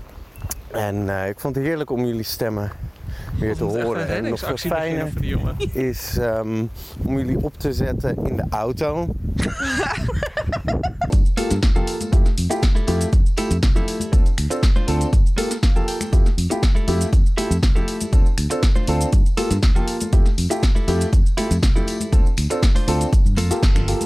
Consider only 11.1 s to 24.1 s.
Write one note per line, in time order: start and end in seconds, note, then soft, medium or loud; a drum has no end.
11.12 11.21 G2 medium
11.12 kick loud
11.12 closed hi-hat medium
11.12 tambourine medium
11.12 shaker soft
11.25 tambourine soft
11.25 shaker soft
11.37 11.57 A#3 loud
11.37 11.50 A#3 medium
11.37 11.50 F4 medium
11.37 11.57 F4 medium
11.37 11.50 G4 medium
11.37 11.57 A4 loud
11.37 11.51 A4 medium
11.37 open hi-hat loud
11.37 tambourine medium
11.37 high conga medium
11.50 11.58 G2 loud
11.50 snare soft
11.50 closed hi-hat medium
11.50 tambourine soft
11.50 shaker medium
11.63 11.71 D2 medium
11.63 kick loud
11.63 snare loud
11.63 closed hi-hat soft
11.63 tambourine soft
11.63 shaker medium
11.75 11.95 A#3 medium
11.75 12.13 A#3 medium
11.75 11.95 F4 medium
11.75 12.13 F4 medium
11.75 11.95 G4 medium
11.75 11.95 A4 medium
11.75 12.13 A4 medium
11.75 tambourine soft
11.75 low conga medium
11.75 shaker soft
11.87 open hi-hat loud
11.87 tambourine medium
12.01 closed hi-hat soft
12.01 tambourine soft
12.01 high conga medium
12.01 shaker medium
12.12 12.21 F2 medium
12.12 12.25 A3 medium
12.12 12.25 E4 medium
12.12 12.25 F4 medium
12.12 12.25 G4 medium
12.12 kick loud
12.12 closed hi-hat medium
12.12 shaker soft
12.25 snare soft
12.25 tambourine soft
12.25 shaker soft
12.38 12.46 F2 medium
12.38 open hi-hat loud
12.38 tambourine medium
12.50 12.62 A3 medium
12.50 12.62 E4 medium
12.50 12.62 F4 medium
12.50 12.62 G4 medium
12.50 muted clean electric guitar stroke loud
12.50 closed hi-hat soft
12.50 tambourine soft
12.50 shaker medium
12.63 kick loud
12.63 snare loud
12.63 closed hi-hat medium
12.63 shaker medium
12.75 13.07 E4 medium
12.75 13.07 G4 medium
12.75 13.07 A4 medium
12.75 tambourine soft
12.75 high conga medium
12.75 shaker soft
12.87 13.04 F2 loud
12.87 13.07 A3 medium
12.87 13.07 E4 medium
12.87 13.07 F4 medium
12.87 13.08 G4 loud
12.87 open hi-hat loud
12.87 tambourine medium
13.01 closed hi-hat soft
13.01 tambourine soft
13.01 shaker medium
13.13 13.21 F2 medium
13.13 kick loud
13.13 closed hi-hat medium
13.13 shaker medium
13.26 tambourine soft
13.26 shaker soft
13.37 13.50 A3 medium
13.37 13.50 E4 medium
13.37 13.57 E4 medium
13.37 13.50 F4 medium
13.37 13.57 G4 loud
13.37 13.50 G4 medium
13.37 13.57 A4 loud
13.37 open hi-hat loud
13.37 tambourine medium
13.37 high conga medium
13.50 13.58 F2 loud
13.50 closed hi-hat soft
13.50 tambourine soft
13.50 shaker medium
13.63 13.71 C2 medium
13.63 kick loud
13.63 snare loud
13.63 closed hi-hat soft
13.63 shaker medium
13.75 13.95 A3 medium
13.75 13.95 E4 medium
13.75 14.13 E4 medium
13.75 13.95 F4 medium
13.75 13.95 G4 medium
13.75 14.13 G4 medium
13.75 14.13 A4 medium
13.75 tambourine soft
13.75 low conga medium
13.75 shaker soft
13.88 open hi-hat loud
13.88 tambourine medium
14.00 closed hi-hat soft
14.00 tambourine soft
14.00 high conga medium
14.00 shaker medium
14.12 14.21 D2 medium
14.12 14.25 C4 medium
14.12 14.25 D4 medium
14.12 14.25 F4 medium
14.12 14.25 A4 medium
14.12 kick loud
14.12 closed hi-hat medium
14.12 tambourine soft
14.12 shaker soft
14.26 closed hi-hat soft
14.26 tambourine soft
14.26 shaker soft
14.38 14.46 D2 medium
14.38 finger snap medium
14.38 open hi-hat loud
14.38 tambourine medium
14.50 14.62 C4 medium
14.50 14.62 D4 medium
14.50 14.62 F4 medium
14.50 14.63 A4 medium
14.50 muted clean electric guitar stroke medium
14.50 closed hi-hat soft
14.50 tambourine soft
14.50 shaker medium
14.63 muted clean electric guitar stroke soft
14.63 kick loud
14.63 snare loud
14.63 closed hi-hat medium
14.63 shaker soft
14.76 15.07 D4 medium
14.76 15.07 F4 medium
14.76 15.07 C5 medium
14.76 tambourine soft
14.76 high conga medium
14.76 shaker soft
14.87 15.04 D2 medium
14.87 15.07 C4 medium
14.87 15.07 D4 medium
14.87 15.08 F4 medium
14.87 15.08 A4 loud
14.87 open hi-hat loud
14.87 tambourine medium
15.01 closed hi-hat soft
15.01 tambourine soft
15.01 shaker medium
15.13 15.21 G1 medium
15.13 kick loud
15.13 closed hi-hat medium
15.13 tambourine soft
15.13 shaker medium
15.26 tambourine soft
15.26 shaker soft
15.37 15.50 A#3 medium
15.37 15.57 A#3 loud
15.37 15.50 F4 medium
15.37 15.57 F4 medium
15.37 15.50 G4 medium
15.37 15.50 A4 medium
15.37 15.57 A4 loud
15.37 open hi-hat loud
15.37 tambourine medium
15.37 high conga medium
15.51 snare soft
15.51 closed hi-hat soft
15.51 tambourine soft
15.51 shaker medium
15.63 15.86 F5 medium
15.63 kick loud
15.63 snare loud
15.63 closed hi-hat soft
15.63 tambourine soft
15.63 shaker medium
15.75 15.95 A#3 medium
15.75 16.13 A#3 medium
15.75 15.95 F4 medium
15.75 16.13 F4 medium
15.75 15.95 G4 medium
15.75 16.13 A4 medium
15.75 15.95 A4 medium
15.75 tambourine soft
15.75 low conga medium
15.75 shaker soft
15.88 16.11 G5 medium
15.88 open hi-hat loud
15.88 tambourine medium
16.01 finger snap medium
16.01 closed hi-hat soft
16.01 tambourine soft
16.01 high conga medium
16.01 shaker medium
16.12 16.21 F2 medium
16.12 16.25 A3 medium
16.12 16.25 E4 medium
16.12 16.25 F4 medium
16.12 16.26 G4 medium
16.12 kick loud
16.12 closed hi-hat medium
16.12 tambourine soft
16.12 shaker medium
16.25 snare soft
16.25 tambourine soft
16.25 shaker soft
16.38 16.46 F2 medium
16.38 open hi-hat loud
16.38 tambourine medium
16.50 16.62 A3 medium
16.50 16.63 E4 medium
16.50 16.63 F4 medium
16.50 16.63 G4 medium
16.50 muted clean electric guitar stroke loud
16.50 closed hi-hat soft
16.50 tambourine soft
16.50 shaker medium
16.62 muted clean electric guitar stroke soft
16.62 kick loud
16.62 snare loud
16.62 closed hi-hat medium
16.62 tambourine soft
16.62 shaker medium
16.75 17.07 E4 medium
16.75 17.07 G4 medium
16.75 17.07 A4 medium
16.75 tambourine soft
16.75 high conga medium
16.75 shaker soft
16.87 17.03 F2 loud
16.87 17.07 A3 medium
16.87 17.07 E4 medium
16.87 17.08 F4 medium
16.87 17.08 G4 loud
16.87 open hi-hat loud
16.87 tambourine medium
17.01 closed hi-hat soft
17.01 tambourine soft
17.01 shaker medium
17.12 17.21 F2 medium
17.12 kick loud
17.12 closed hi-hat medium
17.12 tambourine medium
17.12 shaker medium
17.26 tambourine soft
17.26 shaker soft
17.37 17.50 A3 medium
17.37 17.56 E4 medium
17.37 17.50 E4 medium
17.37 17.51 F4 medium
17.37 17.57 G4 loud
17.37 17.51 G4 medium
17.37 17.57 A4 loud
17.37 open hi-hat loud
17.37 tambourine medium
17.37 high conga medium
17.51 17.58 F2 loud
17.51 closed hi-hat soft
17.51 tambourine soft
17.51 shaker medium
17.63 17.71 C2 medium
17.63 kick loud
17.63 snare loud
17.63 closed hi-hat soft
17.63 shaker medium
17.75 17.95 A3 medium
17.75 18.13 E4 medium
17.75 17.95 E4 medium
17.75 17.95 F4 medium
17.75 18.13 G4 medium
17.75 17.95 G4 medium
17.75 18.13 A4 medium
17.75 tambourine soft
17.75 low conga medium
17.75 shaker soft
17.88 open hi-hat loud
17.88 tambourine medium
18.01 closed hi-hat soft
18.01 tambourine soft
18.01 high conga medium
18.01 shaker medium
18.13 18.21 D2 medium
18.13 18.25 C4 medium
18.13 18.25 D4 medium
18.13 18.25 F4 medium
18.13 18.26 A4 medium
18.13 kick loud
18.13 closed hi-hat medium
18.13 tambourine soft
18.13 shaker medium
18.26 tambourine soft
18.26 shaker soft
18.38 18.46 D2 medium
18.38 finger snap medium
18.38 open hi-hat loud
18.38 tambourine medium
18.50 18.62 C4 medium
18.50 18.63 D4 medium
18.50 18.63 F4 medium
18.50 18.63 A4 medium
18.50 muted clean electric guitar stroke loud
18.50 closed hi-hat medium
18.50 tambourine soft
18.50 shaker medium
18.62 muted clean electric guitar stroke soft
18.62 kick loud
18.62 snare loud
18.62 closed hi-hat medium
18.62 tambourine medium
18.62 shaker medium
18.76 19.07 D4 medium
18.76 19.07 F4 medium
18.76 19.07 C5 medium
18.76 tambourine soft
18.76 high conga medium
18.76 shaker soft
18.87 19.04 D2 loud
18.87 19.07 C4 medium
18.87 19.08 D4 medium
18.87 19.08 F4 medium
18.87 19.08 A4 loud
18.87 open hi-hat loud
18.87 tambourine medium
19.01 closed hi-hat soft
19.01 tambourine soft
19.01 shaker medium
19.13 19.21 G2 medium
19.13 kick loud
19.13 closed hi-hat medium
19.13 tambourine soft
19.13 shaker medium
19.26 tambourine soft
19.26 shaker soft
19.37 19.50 A#3 medium
19.37 19.57 A#3 loud
19.37 19.57 F4 loud
19.37 19.51 F4 medium
19.37 19.51 G4 medium
19.37 19.57 A4 loud
19.37 19.51 A4 medium
19.37 open hi-hat loud
19.37 tambourine medium
19.37 high conga medium
19.51 19.58 G2 loud
19.51 snare soft
19.51 closed hi-hat medium
19.51 tambourine soft
19.51 shaker medium
19.63 19.71 D2 medium
19.63 kick loud
19.63 snare loud
19.63 closed hi-hat soft
19.63 tambourine medium
19.63 shaker medium
19.75 20.13 A#3 medium
19.75 19.95 A#3 medium
19.75 19.95 F4 medium
19.75 20.13 F4 medium
19.75 19.95 G4 medium
19.75 20.13 A4 loud
19.75 19.95 A4 medium
19.75 tambourine soft
19.75 low conga medium
19.75 shaker soft
19.88 open hi-hat medium
19.88 tambourine medium
20.00 closed hi-hat soft
20.00 tambourine soft
20.00 high conga medium
20.00 shaker medium
20.12 20.21 F2 loud
20.12 20.25 A3 medium
20.12 20.25 E4 medium
20.12 20.26 F4 medium
20.12 20.26 G4 loud
20.12 kick loud
20.12 closed hi-hat medium
20.12 tambourine soft
20.12 shaker medium
20.26 snare soft
20.26 tambourine soft
20.26 shaker soft
20.38 20.46 F2 medium
20.38 open hi-hat medium
20.38 tambourine medium
20.50 20.62 A3 medium
20.50 20.62 E4 medium
20.50 20.63 F4 medium
20.50 20.63 G4 medium
20.50 muted clean electric guitar stroke loud
20.50 closed hi-hat medium
20.50 tambourine soft
20.50 shaker medium
20.62 muted clean electric guitar stroke soft
20.62 kick medium
20.62 snare loud
20.62 closed hi-hat medium
20.62 tambourine medium
20.62 shaker medium
20.75 21.07 E4 medium
20.75 21.07 G4 medium
20.75 21.07 A4 medium
20.75 tambourine soft
20.75 high conga medium
20.75 shaker soft
20.88 21.03 F2 medium
20.88 21.07 A3 medium
20.88 21.07 E4 medium
20.88 21.08 F4 medium
20.88 21.08 G4 loud
20.88 open hi-hat loud
20.88 tambourine loud
21.00 closed hi-hat medium
21.00 tambourine soft
21.00 shaker medium
21.13 21.21 F2 medium
21.13 kick loud
21.13 closed hi-hat medium
21.13 shaker medium
21.26 tambourine soft
21.26 shaker soft
21.37 21.50 A3 medium
21.37 21.57 E4 loud
21.37 21.50 E4 medium
21.37 21.50 F4 medium
21.37 21.51 G4 medium
21.37 21.57 G4 medium
21.37 21.57 A4 loud
21.37 open hi-hat loud
21.37 tambourine medium
21.37 high conga medium
21.51 21.58 F2 loud
21.51 closed hi-hat medium
21.51 tambourine soft
21.51 shaker medium
21.63 21.71 C2 medium
21.63 kick loud
21.63 snare loud
21.63 closed hi-hat soft
21.63 shaker medium
21.75 21.95 A3 medium
21.75 22.13 E4 medium
21.75 21.95 E4 medium
21.75 21.95 F4 medium
21.75 21.95 G4 medium
21.75 22.13 G4 medium
21.75 22.13 A4 medium
21.75 tambourine soft
21.75 low conga medium
21.75 shaker soft
21.87 open hi-hat loud
21.87 tambourine loud
22.00 closed hi-hat medium
22.00 tambourine soft
22.00 high conga medium
22.00 shaker medium
22.12 22.21 D2 loud
22.12 22.25 C4 medium
22.12 22.25 D4 medium
22.12 22.25 F4 medium
22.12 22.25 A4 loud
22.12 kick loud
22.12 closed hi-hat medium
22.12 tambourine medium
22.12 shaker medium
22.25 tambourine soft
22.25 shaker soft
22.37 22.46 D2 medium
22.37 finger snap medium
22.37 open hi-hat loud
22.37 tambourine loud
22.50 22.62 C4 medium
22.50 22.62 D4 medium
22.50 22.63 F4 medium
22.50 22.63 A4 medium
22.50 muted clean electric guitar stroke loud
22.50 closed hi-hat medium
22.50 tambourine soft
22.50 shaker medium
22.62 muted clean electric guitar stroke soft
22.62 kick loud
22.62 snare loud
22.62 closed hi-hat medium
22.62 tambourine medium
22.62 shaker medium
22.75 23.06 D4 medium
22.75 23.07 F4 medium
22.75 23.07 C5 loud
22.75 open hi-hat medium
22.75 tambourine soft
22.75 high conga medium
22.75 shaker soft
22.87 23.03 D2 loud
22.87 23.07 C4 loud
22.87 23.08 D4 medium
22.87 23.08 F4 medium
22.87 23.08 A4 loud
22.87 open hi-hat loud
22.87 tambourine medium
23.00 closed hi-hat medium
23.00 tambourine soft
23.00 shaker medium
23.13 kick loud
23.13 closed hi-hat medium
23.13 tambourine medium
23.13 shaker medium
23.25 23.37 G2 medium
23.25 tambourine soft
23.25 shaker soft
23.36 23.50 F2 loud
23.36 23.56 A#3 loud
23.36 23.57 F4 loud
23.36 23.57 A4 loud
23.36 open hi-hat loud
23.36 tambourine loud
23.36 high conga medium
23.50 23.85 A#3 medium
23.50 23.85 F4 medium
23.50 23.85 G4 medium
23.50 23.85 A4 medium
23.50 muted fingered electric bass stroke soft
23.50 snare soft
23.50 closed hi-hat medium
23.50 tambourine soft
23.50 shaker medium
23.63 23.93 G1 medium
23.63 kick loud
23.63 snare loud
23.63 closed hi-hat soft
23.63 tambourine soft
23.63 shaker medium
23.75 24.06 A#3 medium
23.75 24.06 F4 medium
23.75 24.06 A4 loud
23.75 finger snap medium
23.75 tambourine soft
23.75 low conga loud
23.75 shaker soft
23.88 24.06 A#3 medium
23.88 24.06 F4 medium
23.88 24.06 G4 medium
23.88 24.06 A4 medium
23.88 open hi-hat medium
23.88 tambourine loud
24.01 closed hi-hat medium
24.01 tambourine soft
24.01 high conga medium
24.01 shaker medium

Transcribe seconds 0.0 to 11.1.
En eh, ik vond het heerlijk om jullie stemmen weer te horen. En nog veel fijner is ehm, om jullie op te zetten in de auto.